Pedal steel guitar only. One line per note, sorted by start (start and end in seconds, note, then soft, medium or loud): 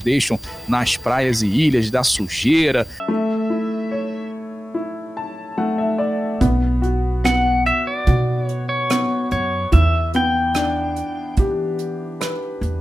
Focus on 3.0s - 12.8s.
3.00 4.31 E5 medium
7.25 7.63 F#5 medium
7.66 7.87 E5 medium
7.87 8.45 D5 medium
8.45 8.69 C#5 medium
8.69 9.31 C#5 medium
9.32 9.74 C#5 medium
9.73 10.11 E5 medium
10.16 11.35 G5 medium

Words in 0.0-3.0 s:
deixam nas praias e ilhas, da sujeira,